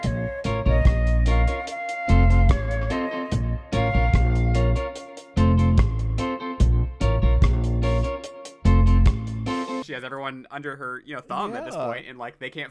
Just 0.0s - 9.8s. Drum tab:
HH |x-x-xxxxxxxxxxx-|x-x-xxxxxxxxxxx-|x-x-xxoxxxxxxxo-|
SD |----r-------r---|----r-------r---|----r-------r---|
BD |----o-------o---|----o-------o---|----o-------o---|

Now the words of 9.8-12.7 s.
she has everyone under her, you know, thumb at this point, and like they can't